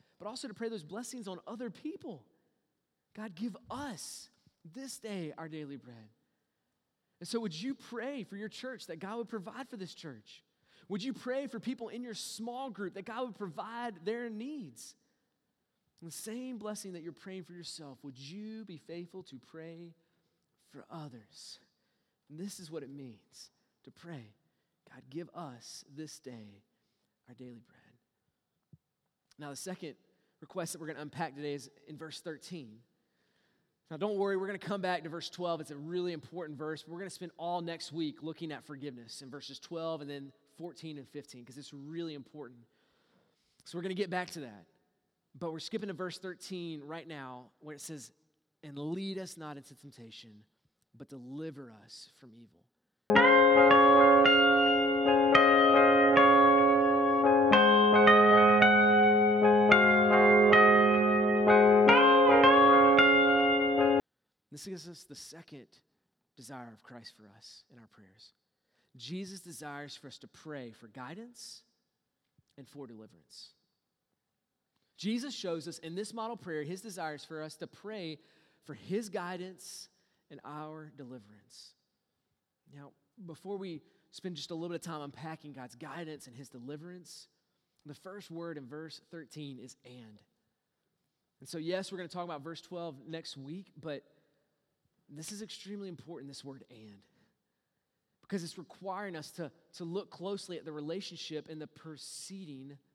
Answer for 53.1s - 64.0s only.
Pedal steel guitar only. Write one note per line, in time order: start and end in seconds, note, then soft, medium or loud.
53.16 53.70 C5 medium
53.71 54.27 C#5 medium
54.26 55.35 F5 loud
55.35 56.12 D#5 loud
56.17 57.21 C#5 medium
57.53 58.09 C5 loud
58.07 58.58 D#5 loud
58.62 59.71 F#5 loud
59.72 60.53 F5 loud
60.53 61.58 D#5 medium
61.89 62.33 C5 loud
62.33 62.43 A#4 loud
62.44 62.94 C#5 medium
62.99 64.00 F5 loud